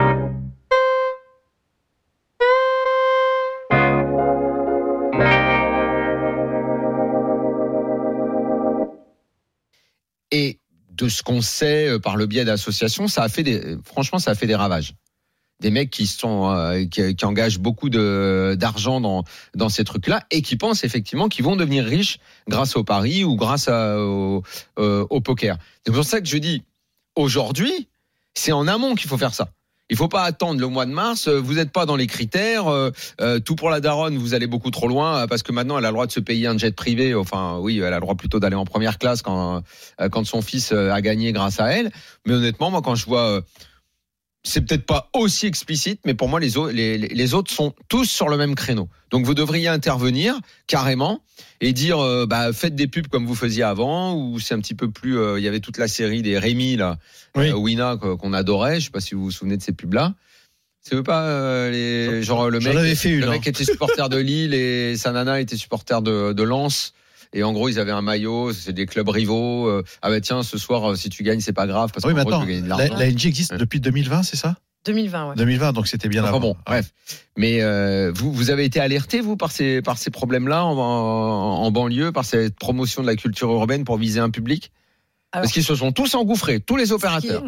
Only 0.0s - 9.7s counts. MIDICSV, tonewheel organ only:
0, 0, Header, 1, 2, 480
1, 0, Start_track
1, 0, Key_signature, -3, "minor"
1, 0, Tempo, 839161
1, 1352, Tempo, 913242
1, 2312, Tempo, 1001669
1, 2783, Time_signature, 12, 3, 24, 8
1, 4966, End_track
2, 0, Start_track
2, 0, Title_t, "Tonewheel organ"
2, 0, Program_c, 0, 16
2, 0, Note_on_c, 0, 59, 63
2, 0, Note_on_c, 0, 61, 61
2, 0, Note_on_c, 0, 64, 60
2, 0, Note_on_c, 0, 68, 64
2, 149, Note_off_c, 0, 64, 0
2, 150, Note_off_c, 0, 59, 0
2, 150, Note_off_c, 0, 61, 0
2, 151, Note_off_c, 0, 68, 0
2, 2054, Note_on_c, 0, 59, 63
2, 2055, Note_on_c, 0, 68, 65
2, 2059, Note_on_c, 0, 65, 66
2, 2061, Note_on_c, 0, 61, 64
2, 2771, Note_off_c, 0, 59, 0
2, 2771, Note_off_c, 0, 68, 0
2, 2773, Note_off_c, 0, 65, 0
2, 2774, Note_off_c, 0, 61, 0
2, 2787, Note_on_c, 0, 58, 65
2, 2789, Note_on_c, 0, 60, 65
2, 2790, Note_on_c, 0, 67, 64
2, 2791, Note_on_c, 0, 63, 64
2, 4532, Note_off_c, 0, 58, 0
2, 4534, Note_off_c, 0, 60, 0
2, 4534, Note_off_c, 0, 67, 0
2, 4536, Note_off_c, 0, 63, 0
2, 4966, End_track
0, 0, End_of_file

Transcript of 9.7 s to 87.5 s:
Et de ce qu'on sait euh, par le biais d'associations, ça a fait des, franchement, ça a fait des ravages. Des mecs qui sont, euh, qui, engagent beaucoup de d'argent dans dans ces trucs-là et qui pensent effectivement qu'ils vont devenir riches grâce au pari ou grâce au, euh, au poker. C'est pour ça que je dis aujourd'hui, c'est en amont qu'il faut faire ça. Il faut pas attendre le mois de mars. euh, Vous n'êtes pas dans les critères. euh, euh, tout pour la daronne, vous allez beaucoup trop loin euh, parce que maintenant elle a le droit de se payer un jet privé. Enfin, oui, elle a le droit plutôt d'aller en première classe quand quand son fils a gagné grâce à elle. Mais honnêtement, moi, quand je vois, c'est peut-être pas aussi explicite, mais pour moi, les, au- les, les- les autres sont tous sur le même créneau. Donc, vous devriez intervenir carrément et dire, euh, bah, faites des pubs comme vous faisiez avant, ou c'est un petit peu plus. euh, Il y avait toute la série des Rémi là, Oui. euh, Wina qu'on adorait. Je sais pas si vous vous souvenez de ces pubs là. C'est eux pas les genre le mec. fait une, hein. était supporter de Lille et sa nana était supporter de, de Lens. Et en gros, ils avaient un maillot, c'est des clubs rivaux. euh, ah bah tiens, ce soir, euh, si tu gagnes, c'est pas grave parce Oui, qu'en mais gros, attends, tu gagnes de la, l'argent. la NG existe Ouais. depuis 2020, c'est ça? 2020, ouais. 2020, donc c'était bien Enfin avant. bon, bref. Mais euh, vous, vous avez été alerté vous par ces par ces problèmes-là en, en, en banlieue, par cette promotion de la culture urbaine pour viser un public? Alors- Parce qu'ils se sont tous engouffrés, tous les Ce qui, opérateurs.